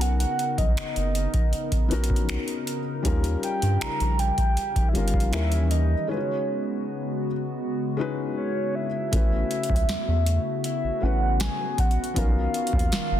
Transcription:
Already playing: analog synth bass B1, analog synth pad C#3 B3 D#4 A#4, felt piano B3 C#4 D#4 F#4 A#4
0.01 soft synth lead F#5, closed hi-hat
0.20 soft synth lead F#5, closed hi-hat
0.39 closed hi-hat
0.58 analog synth bass B1, soft synth lead D#5, kick, closed hi-hat
0.77 analog synth bass F#1, soft synth lead D#5, finger snap, closed hi-hat
0.96 analog synth bass F#1, closed hi-hat
1.15 closed hi-hat
1.34 kick, closed hi-hat
1.53 closed hi-hat
1.72 analog synth bass A#1, kick, closed hi-hat
1.89 analog synth bass A#1, felt piano B3 C#4 D#4 F#4, closed hi-hat
1.93 felt piano A#4
2.04 closed hi-hat
2.10 kick
2.16 closed hi-hat
2.29 finger snap, closed hi-hat
2.48 closed hi-hat
2.67 closed hi-hat
3.03 analog synth bass D#2, felt piano G3 C#4 D#4 F4, analog synth pad G3, kick, closed hi-hat
3.07 felt piano A#4
3.24 closed hi-hat
3.43 soft synth lead G5, closed hi-hat
3.62 analog synth bass G2, closed hi-hat
3.81 analog synth bass A#1, soft synth lead A#5, finger snap, closed hi-hat
4.00 analog synth bass A#1, closed hi-hat
4.19 soft synth lead G5, closed hi-hat
4.38 kick, closed hi-hat
4.57 closed hi-hat
4.76 analog synth bass G1, kick, closed hi-hat
4.89 soft synth lead E5
4.93 analog synth bass G1, felt piano G3 C#4 D#4 F4, soft synth lead F5, closed hi-hat
4.98 felt piano A#4
5.08 closed hi-hat
5.14 kick
5.20 closed hi-hat
5.31 analog synth bass D#2, analog synth pad D#3 E3 C#4, felt piano G3 C#4 D#4 E4, soft synth lead E5, finger snap, closed hi-hat
5.35 felt piano A#4
5.52 closed hi-hat
5.71 soft synth lead D#5, closed hi-hat
6.07 analog synth pad C#3 G#3 B3 F#4, felt piano G#3 C#4 D#4 F4, soft synth lead C#5
6.11 felt piano B4
6.17 felt piano F#4
7.97 felt piano G#3 C#4 D#4 F#4
8.01 felt piano B4
8.37 soft synth lead C#5
8.75 soft synth lead E5
9.11 analog synth bass A1, analog synth pad C#3 A3 B3 F#4, felt piano A3 C#4 E4 F#4, kick, closed hi-hat
9.16 felt piano B4
9.51 closed hi-hat
9.63 closed hi-hat
9.70 analog synth bass C#2, kick
9.76 closed hi-hat
9.89 analog synth bass E2, snare, closed hi-hat
10.08 analog synth bass E2
10.26 closed hi-hat
10.64 soft synth lead E5, closed hi-hat
10.84 analog synth bass A1
11.01 analog synth bass A1, felt piano A3 C#4 E4 F#4, soft synth lead F#5
11.05 felt piano B4
11.40 soft synth lead G#5, snare, closed hi-hat
11.78 soft synth lead F#5, kick, closed hi-hat
11.91 closed hi-hat
12.04 closed hi-hat
12.14 analog synth bass B1, analog synth pad D#3 A#4, felt piano B3 C#4 D#4 F#4, soft synth lead F5, kick, closed hi-hat
12.18 felt piano A#4
12.54 closed hi-hat
12.67 closed hi-hat
12.73 analog synth bass D#2, kick
12.79 closed hi-hat
12.92 analog synth bass F#1, snare, closed hi-hat
13.12 analog synth bass F#1

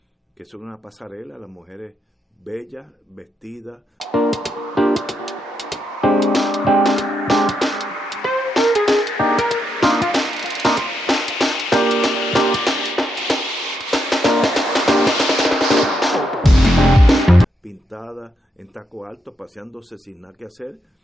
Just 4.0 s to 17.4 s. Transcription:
Already playing: riser
4.01 closed hi-hat
4.14 clav A#3 D4 F4 A#4
4.33 closed hi-hat
4.45 kick, closed hi-hat
4.77 clav A#3 D4 F4 G4
4.96 closed hi-hat
5.09 kick, closed hi-hat
5.28 closed hi-hat
5.59 closed hi-hat
5.72 kick, closed hi-hat
6.03 clav G#3 C4 D4 G4
6.22 closed hi-hat
6.35 kick, snare, closed hi-hat
6.54 closed hi-hat
6.67 clav G#3 C4 D4 G4
6.86 snare, closed hi-hat
6.98 kick, closed hi-hat
7.30 clav G#3 C4 D4 G4, snare
7.49 closed hi-hat
7.61 kick, snare, closed hi-hat
7.81 closed hi-hat
8.12 closed hi-hat
8.24 digital synth lead C5, kick
8.56 digital synth lead A#4, snare
8.75 digital synth lead G#4, closed hi-hat
8.88 digital synth lead G#4, kick, snare, closed hi-hat
9.07 closed hi-hat
9.19 clav A#3 D4 D#4 G4
9.38 digital synth lead A#4, closed hi-hat
9.51 kick, closed hi-hat
9.82 clav A#3 D4 D#4 F4, digital synth lead F4, snare
10.02 digital synth lead F4, closed hi-hat
10.14 kick, snare, closed hi-hat
10.33 closed hi-hat
10.36 closed hi-hat
10.39 closed hi-hat
10.43 closed hi-hat
10.46 closed hi-hat
10.50 closed hi-hat
10.55 closed hi-hat
10.60 closed hi-hat
10.65 clav A#3 D4 D#4 F4, snare, closed hi-hat
10.77 kick, closed hi-hat
11.09 snare
11.28 closed hi-hat
11.40 kick, snare, closed hi-hat
11.60 closed hi-hat
11.72 clav A#3 D4 F4 G4, snare
11.91 closed hi-hat
12.04 kick, snare, closed hi-hat
12.35 clav A#3 D4 F4 G4, snare
12.54 closed hi-hat
12.67 kick, snare, closed hi-hat
12.86 closed hi-hat
12.98 snare
13.17 closed hi-hat
13.30 kick, snare, closed hi-hat
13.81 closed hi-hat
13.93 kick, snare, closed hi-hat, noise sweep
14.12 snare, closed hi-hat
14.25 clav A#3 D4 F4 A#4, snare
14.44 snare, closed hi-hat
14.56 kick, snare, closed hi-hat
14.75 snare, closed hi-hat
14.88 clav A#3 D4 F4 G4, snare
15.07 snare, closed hi-hat
15.19 kick, snare, closed hi-hat
15.29 snare
15.39 snare, closed hi-hat
15.45 snare
15.51 snare
15.61 snare, closed hi-hat
15.70 clav A#3 D4 F4 G4, snare
15.77 snare
15.83 high tom
16.02 snare
16.14 mid tom
16.33 mid tom
16.46 detuned saw bass F1, kick, closed hi-hat, crash, downlifter
16.65 snare, closed hi-hat
16.77 clav G#3 C4 D4 G4
16.96 kick
17.09 snare, closed hi-hat
17.28 fm bass F2
17.40 clav G#3 C4 D4 G4, kick, closed hi-hat

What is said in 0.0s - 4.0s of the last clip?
que era una pasarela, las mujeres bellas, vestidas,